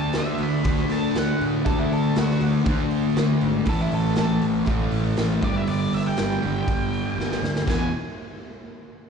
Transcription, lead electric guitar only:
Already playing: A5
0.18 E5
0.43 B5
0.92 A5
1.19 F#5
1.66 A4
1.79 E4
1.93 A4
2.19 F#4
3.69 A4
3.81 E4
3.95 A4
4.20 A4
5.44 D5
5.57 E5
5.68 D5
5.94 E5
6.06 G5
6.19 G5
7.70 G#5

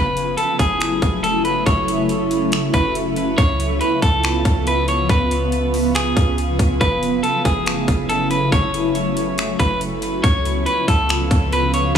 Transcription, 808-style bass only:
Already playing: F#1
0.59 F#1
1.02 F#1
1.66 F#1
2.74 F#1
3.38 C#2
4.02 C#2
4.45 C#2
5.09 C#2
6.17 C#2
6.59 C#2
6.81 F#1
7.45 F#1
7.88 F#1
8.52 F#1
9.60 F#1
10.24 C#2
10.88 C#2
11.31 C#2

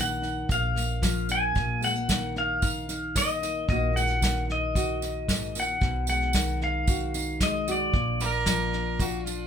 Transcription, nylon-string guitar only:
Already playing: D#3 A#3
0.22 D#4
0.49 A#2
0.75 A#3
1.02 F3
1.29 D4
1.55 A#2
1.81 G#3
1.96 A#3
2.08 D#3
2.36 D#4
2.62 D#4
2.89 D#4
3.16 A#3
3.42 D#4
3.68 A#2 D#3 A#3 D#4 F#4
3.93 G#3
4.07 A#3
4.21 D#3
4.50 D#4
4.76 F#4
5.02 D#4
5.29 G#2
5.55 A#2
5.81 B2
6.09 G#3
6.34 D#3
6.62 D#4
6.89 F#4
7.15 D#4
7.42 G#3
7.68 F#4
7.94 A#2
8.21 A#3
8.46 F3
8.74 D4
9.00 F4
9.27 D4

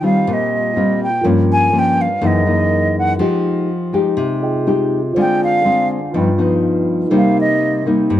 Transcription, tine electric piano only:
Already playing: F4 C5 D#5 G5
1.21 F4 A#4
1.25 C#5 G5
2.21 G#4 A#4 D#5 F#5
3.18 F4 D#5
3.24 G5
4.41 F4 G#4 D#5 G5
5.13 F4 C5 D5
5.18 G#5
6.12 F4 B4 D#5
6.17 G5
7.08 D#4 A#4
7.12 C5 G5

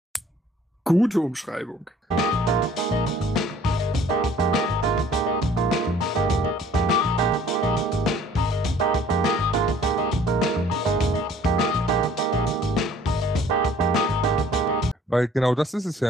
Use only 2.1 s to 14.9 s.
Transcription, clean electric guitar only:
2.18 G#4 A#4 D#5
2.63 muted clean electric guitar stroke
2.77 muted clean electric guitar stroke
2.92 G#4 A#4 D#5
3.06 muted clean electric guitar stroke
3.21 muted clean electric guitar stroke
3.35 muted clean electric guitar stroke
3.50 muted clean electric guitar stroke
3.64 G#4 A#4 D#5
3.79 G#4 A#4 D#5
4.09 G#4 A#4 D#5
4.24 muted clean electric guitar stroke
4.38 muted clean electric guitar stroke
4.53 G#4 A#4 D#5
4.97 muted clean electric guitar stroke
5.11 muted clean electric guitar stroke
5.26 G#4 A#4 D#5
5.41 muted clean electric guitar stroke
5.56 muted clean electric guitar stroke
5.70 muted clean electric guitar stroke
5.86 muted clean electric guitar stroke
6.00 G#4 A#4 D#5
6.15 G#4 A#4 D#5
6.44 G#4 A#4 D#5
6.59 muted clean electric guitar stroke
6.74 muted clean electric guitar stroke
6.89 G4 A4 D5
7.00 G#4 A#4 D#5
7.18 muted clean electric guitar stroke
7.33 muted clean electric guitar stroke
7.47 muted clean electric guitar stroke
7.62 G#4 A#4 D#5
7.92 muted clean electric guitar stroke
8.06 muted clean electric guitar stroke
8.22 muted clean electric guitar stroke
8.37 G#4 A#4 D#5
8.51 G#4 A#4 D#5
8.66 muted clean electric guitar stroke
8.80 G#4 A#4 D#5
8.95 muted clean electric guitar stroke
9.09 muted clean electric guitar stroke
9.24 G#4 A#4 D#5
9.68 muted clean electric guitar stroke
9.84 muted clean electric guitar stroke
9.98 G#4 A#4 D#5
10.13 muted clean electric guitar stroke
10.28 muted clean electric guitar stroke
10.42 muted clean electric guitar stroke
10.56 muted clean electric guitar stroke
10.70 G#4 A#4 D#5
10.85 G#4 A#4 D#5
10.99 muted clean electric guitar stroke
11.14 G#4 A#4 D#5
11.29 muted clean electric guitar stroke
11.44 muted clean electric guitar stroke
11.58 G#4 A#4 D#5
12.03 muted clean electric guitar stroke
12.18 muted clean electric guitar stroke
12.32 G#4 A#4 D#5
12.47 muted clean electric guitar stroke
12.62 muted clean electric guitar stroke
12.77 muted clean electric guitar stroke
12.91 muted clean electric guitar stroke
13.06 G#4 A#4 D#5
13.22 G#4 A#4 D#5
13.37 muted clean electric guitar stroke
13.52 G#4 A#4 D#5
13.66 muted clean electric guitar stroke
13.81 muted clean electric guitar stroke
13.96 G#4 A#4 D#5
14.40 muted clean electric guitar stroke
14.54 muted clean electric guitar stroke
14.68 G#4 A#4 D#5
14.82 muted clean electric guitar stroke

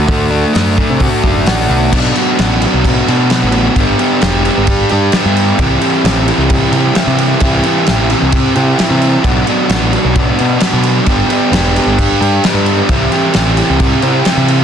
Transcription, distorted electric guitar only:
Already playing: D4 F#4
0.08 A3
0.31 D4
0.54 A3
0.77 A3
1.01 F#4
1.24 D4
1.48 F#4
1.71 A3
1.93 F#3 B3 D4 F#4
2.17 B3 D4 F#4
2.38 F#3 B3 D4 F#4
2.62 B3 D4 F#4
3.08 B3 D4 F#4
3.31 F#3 B3 D4 F#4
3.77 B3 D4 G4
3.99 D4 G4
4.22 B3 D4 G4
4.45 D4 G4
4.90 D4 G4
5.13 B3 D4 G4
5.59 E3 C4 E4 G4
5.81 C4 E4 G4
6.04 E3 C4 E4 G4
6.27 C4 E4 G4
6.73 C4 E4 G4
6.96 E3 C4 E4 G4
7.41 E3 C4 E4 G4
7.64 C4 E4 G4
7.87 E3 C4 E4 G4
8.10 C4 E4 G4
8.56 C4 E4 G4
8.79 E3 C4 E4 G4
9.24 F#3 B3 D4 F#4
9.47 B3 D4 F#4
9.70 F#3 B3 D4 F#4
9.93 B3 D4 F#4
10.39 B3 D4 F#4
10.62 F#3 B3 D4 F#4
11.07 B3 D4 G4
11.30 D4 G4
11.53 B3 D4 G4
11.76 D4 G4
12.21 D4 G4
12.44 B3 D4 G4
12.90 E3 C4 E4 G4
13.12 C4 E4 G4
13.34 E3 C4 E4 G4
13.58 C4 E4 G4
14.02 C4 E4 G4
14.26 E3 C4 E4 G4

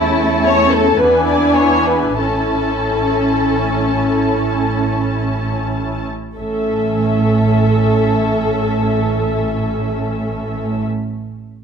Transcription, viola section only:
Already playing: A3 E4
1.00 D4 E4
2.20 C#4 E4
6.38 C#4 A4

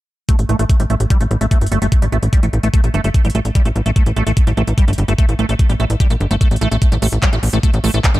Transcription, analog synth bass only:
0.39 A1
0.49 A1
0.59 A1
0.80 A1
0.90 A1
1.00 A1
1.21 A1
1.31 A1
1.41 A1
1.61 G1
1.72 G1
1.82 G1
2.02 A1
2.12 A1
2.23 A1
2.43 A1
2.53 A1
2.63 A1
2.84 A#1
2.94 G1
3.04 G1
3.25 A1
3.35 A1
3.45 A1
3.65 A1
3.76 A1
3.86 A1
4.06 A1
4.16 A1
4.27 A1
4.47 A1
4.57 A1
4.67 A1
4.88 G1
4.98 G1
5.08 G1
5.29 A1
5.39 A1
5.49 A1
5.69 A1
5.80 A1
5.90 A1
6.10 A#1
6.20 G1
6.31 G1
6.51 A1
6.61 A1
6.72 A1
6.92 A1
7.02 A1
7.12 A1
7.33 A1
7.43 A1
7.53 A1
7.74 A1
7.84 A1
7.94 A1
8.14 G1

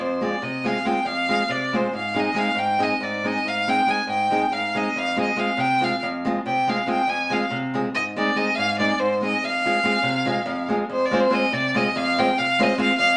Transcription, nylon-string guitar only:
Already playing: F2
0.21 G#3 C4 F4 G#4
0.42 C3
0.64 G#3 C4 F4 G#4
0.85 G#3 C4 F4 G#4
1.05 F2
1.29 G#3 C4 F4 G#4
1.49 C3
1.73 G#3 C4 F4 G#4
1.93 G#2
2.14 G#3 C4 D#4 G#4
2.34 G#3 C4 D#4 G#4
2.55 G#2
2.79 G#3 C4 D#4 G#4
3.00 G#2
3.24 G#3 C4 D#4 G#4
3.45 G#2
3.67 G#3 C4 D#4 G#4
3.87 G#3 C4 D#4 G#4
4.07 G#2
4.30 G#3 C4 D#4 G#4
4.52 G#2
4.74 G#3 C4 D#4 G#4
4.96 F2
5.16 G#3 C4 F4 G#4
5.36 G#3 C4 F4 G#4
5.57 C3
5.80 G#3 C4 F4 G#4
6.03 F2
6.25 G#3 C4 F4 G#4
6.46 C3
6.67 G#3 C4 F4 G#4
6.86 G#3 C4 F4 G#4
7.07 F2
7.30 G#3 C4 F4 G#4
7.50 C3
7.74 G#3 C4 F4 G#4
7.94 G#2
8.16 G#3 C4 D#4 G#4
8.36 G#3 C4 D#4 G#4
8.57 G#2
8.79 G#3 C4 D#4 G#4
9.00 G#2
9.21 G#3 C4 D#4 G#4
9.44 F2
9.65 G#3 C4 F4 G#4
9.83 G#3 C4 F4 G#4
10.03 C3
10.26 G#3 C4 F4 G#4
10.46 F2
10.68 G#3 C4 F4 G#4
10.90 F2
11.11 G#3 C4 F4 G#4 C5
11.30 G#3 C4 F4 G#4 C5
11.52 C3
11.74 G#3 C4 F4 G#4 C5
11.96 F2
12.18 G#3 C4 F4 G#4 C5
12.38 C3
12.59 G#3 C4 F4 G#4 C5
12.78 G#3 C4 F4 G#4 C5
12.99 F2

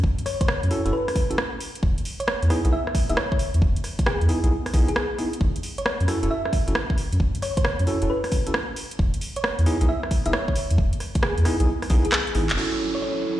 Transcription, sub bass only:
0.04 F#1
0.63 F#2
0.86 E1
1.83 E1
2.43 E2
2.65 B1
3.09 E1
3.54 E2
3.62 E1
4.21 E2
4.44 B1
4.74 B1
5.41 F#1
6.01 F#2
6.23 E1
6.68 F#1
7.12 F#2
7.20 F#1
7.79 F#2
8.02 E1
8.99 E1
9.59 E2
9.81 B1
10.26 E1
10.71 E2
10.78 E1
11.38 E2
11.60 B1
11.90 B1
12.35 G#1
12.49 E1

